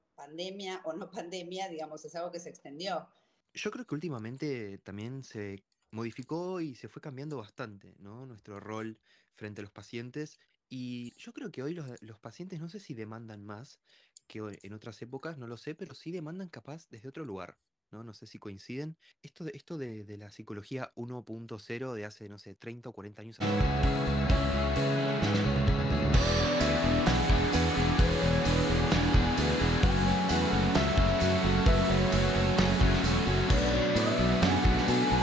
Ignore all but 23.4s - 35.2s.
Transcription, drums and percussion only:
23.61 kick medium
23.83 kick medium
23.83 open hi-hat medium
24.30 kick loud
24.30 open hi-hat medium
24.76 open hi-hat medium
25.22 snare medium
25.34 snare medium
25.44 high tom medium
25.56 high tom medium
25.67 kick medium
25.67 mid tom medium
25.78 mid tom medium
25.90 floor tom medium
26.02 floor tom medium
26.14 kick loud
26.14 crash loud
26.60 open hi-hat soft
26.60 tambourine loud
27.06 snare loud
27.06 open hi-hat medium
27.30 kick medium
27.53 open hi-hat medium
27.53 tambourine loud
27.99 kick loud
27.99 open hi-hat medium
28.45 open hi-hat medium
28.45 tambourine loud
28.91 snare loud
28.91 open hi-hat medium
29.14 kick medium
29.37 open hi-hat medium
29.37 tambourine medium
29.83 kick loud
29.83 open hi-hat medium
30.29 open hi-hat medium
30.29 tambourine loud
30.75 snare loud
30.75 open hi-hat medium
30.98 kick medium
31.20 open hi-hat medium
31.20 tambourine medium
31.66 kick loud
31.66 open hi-hat medium
32.12 open hi-hat medium
32.12 tambourine loud
32.58 snare loud
32.58 open hi-hat medium
32.81 kick medium
32.93 snare soft
33.04 open hi-hat medium
33.04 tambourine medium
33.50 kick loud
33.50 crash loud
33.96 open hi-hat medium
33.96 tambourine medium
34.42 snare loud
34.42 open hi-hat medium
34.65 kick loud
34.77 snare soft
34.88 open hi-hat medium
34.88 tambourine medium

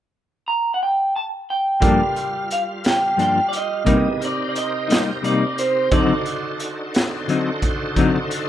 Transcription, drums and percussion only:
1.82 kick medium
1.82 closed hi-hat medium
2.16 closed hi-hat soft
2.51 closed hi-hat soft
2.84 snare medium
2.84 closed hi-hat medium
3.19 closed hi-hat soft
3.53 closed hi-hat soft
3.86 kick medium
3.86 closed hi-hat medium
4.22 closed hi-hat soft
4.55 closed hi-hat soft
4.90 snare medium
4.90 closed hi-hat medium
5.24 closed hi-hat soft
5.58 closed hi-hat soft
5.91 kick medium
5.91 closed hi-hat medium
6.26 closed hi-hat soft
6.60 closed hi-hat soft
6.94 snare medium
6.94 closed hi-hat medium
7.29 closed hi-hat soft
7.62 kick medium
7.62 closed hi-hat soft
7.96 kick medium
7.96 closed hi-hat medium
8.31 closed hi-hat medium

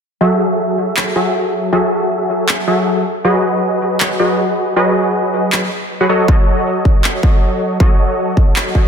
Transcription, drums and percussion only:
0.97 clap medium
2.49 clap medium
4.00 clap medium
5.52 clap medium
6.28 kick loud
6.85 kick medium
7.04 clap medium
7.23 kick medium
7.80 kick loud
8.37 kick medium
8.56 clap medium
8.75 kick medium

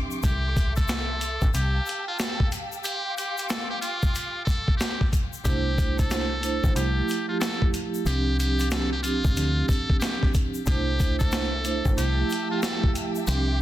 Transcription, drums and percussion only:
0.11 shaker medium
0.23 kick loud
0.23 closed hi-hat medium
0.23 shaker medium
0.56 kick medium
0.56 closed hi-hat medium
0.56 shaker medium
0.76 kick loud
0.76 closed hi-hat medium
0.76 shaker medium
0.88 snare loud
0.88 closed hi-hat loud
0.88 shaker medium
1.21 closed hi-hat medium
1.21 shaker medium
1.41 kick loud
1.41 shaker medium
1.54 closed hi-hat loud
1.54 shaker medium
1.86 closed hi-hat medium
1.86 shaker medium
2.19 snare loud
2.19 closed hi-hat loud
2.19 shaker medium
2.40 kick medium
2.52 closed hi-hat medium
2.52 shaker soft
2.72 shaker medium
2.84 closed hi-hat medium
2.84 shaker medium
3.18 closed hi-hat medium
3.18 shaker medium
3.38 closed hi-hat medium
3.38 shaker medium
3.49 snare loud
3.49 closed hi-hat loud
3.49 shaker medium
3.82 closed hi-hat medium
3.82 shaker medium
4.02 kick medium
4.02 shaker soft
4.15 closed hi-hat loud
4.15 shaker medium
4.47 kick loud
4.47 closed hi-hat medium
4.47 shaker medium
4.68 kick loud
4.80 snare loud
4.80 closed hi-hat loud
4.80 shaker medium
5.01 kick loud
5.01 snare soft
5.13 kick medium
5.13 closed hi-hat medium
5.13 shaker soft
5.33 shaker medium
5.45 kick loud
5.45 closed hi-hat medium
5.45 shaker medium
5.78 kick loud
5.78 closed hi-hat medium
5.78 shaker medium
5.99 kick loud
5.99 closed hi-hat medium
5.99 shaker medium
6.11 snare loud
6.11 closed hi-hat loud
6.11 shaker medium
6.43 closed hi-hat medium
6.43 shaker medium
6.64 kick loud
6.64 shaker soft
6.76 closed hi-hat loud
6.76 shaker medium
7.08 closed hi-hat medium
7.08 shaker medium
7.41 snare loud
7.41 closed hi-hat loud
7.41 shaker medium
7.62 kick medium
7.74 closed hi-hat medium
7.74 shaker soft
7.94 shaker medium
8.06 closed hi-hat medium
8.06 shaker medium
8.40 closed hi-hat medium
8.40 shaker medium
8.59 closed hi-hat medium
8.59 shaker medium
8.71 snare loud
8.71 closed hi-hat loud
8.71 shaker medium
9.04 closed hi-hat medium
9.04 shaker medium
9.24 kick loud
9.24 shaker medium
9.37 closed hi-hat loud
9.37 shaker medium
9.69 kick loud
9.69 closed hi-hat medium
9.69 shaker medium
9.90 kick loud
10.01 snare loud
10.01 closed hi-hat loud
10.01 shaker medium
10.23 kick medium
10.23 snare soft
10.34 kick medium
10.34 closed hi-hat medium
10.34 shaker soft
10.54 shaker medium
10.66 kick loud
10.66 closed hi-hat medium
10.66 shaker medium
11.00 kick medium
11.00 closed hi-hat medium
11.00 shaker medium
11.20 kick loud
11.20 closed hi-hat medium
11.20 shaker medium
11.32 snare loud
11.32 closed hi-hat loud
11.32 shaker medium
11.65 closed hi-hat medium
11.65 shaker medium
11.85 kick loud
11.85 shaker soft
11.98 closed hi-hat loud
11.98 shaker medium
12.30 closed hi-hat medium
12.30 shaker medium
12.63 snare loud
12.63 closed hi-hat loud
12.63 shaker medium
12.84 kick medium
12.95 closed hi-hat medium
12.95 shaker soft
13.15 shaker medium
13.27 closed hi-hat medium
13.27 shaker medium

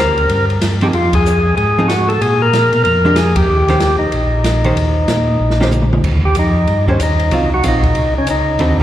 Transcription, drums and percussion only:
0.17 ride soft
0.29 ride medium
0.50 ride soft
0.61 snare medium
0.61 hi-hat pedal medium
0.61 ride medium
0.81 ride soft
0.93 ride medium
1.13 kick medium
1.13 ride medium
1.26 hi-hat pedal medium
1.57 ride soft
1.89 snare medium
1.89 hi-hat pedal medium
1.89 ride medium
2.10 ride soft
2.22 ride medium
2.53 snare medium
2.53 hi-hat pedal medium
2.53 ride medium
2.73 ride soft
2.85 ride soft
3.16 snare medium
3.16 hi-hat pedal medium
3.16 ride medium
3.36 kick medium
3.36 ride medium
3.68 snare soft
3.68 ride soft
3.80 snare medium
3.80 hi-hat pedal soft
3.80 ride medium
4.12 ride medium
4.44 snare medium
4.44 hi-hat pedal medium
4.44 ride medium
4.64 ride soft
4.77 ride medium
5.08 snare medium
5.08 hi-hat pedal medium
5.08 ride medium
5.50 snare soft
5.61 snare medium
5.71 hi-hat pedal medium
5.71 mid tom medium
5.82 mid tom medium
5.93 mid tom medium
6.04 kick medium
6.04 crash medium
6.24 kick soft
6.35 hi-hat pedal soft
6.35 ride medium
6.67 ride soft
6.88 kick medium
7.00 hi-hat pedal medium
7.00 ride medium
7.19 ride soft
7.31 ride medium
7.63 hi-hat pedal soft
7.63 ride medium
7.83 kick medium
7.83 ride soft
7.95 ride medium
8.27 hi-hat pedal medium
8.27 ride medium
8.59 ride medium
8.79 kick soft

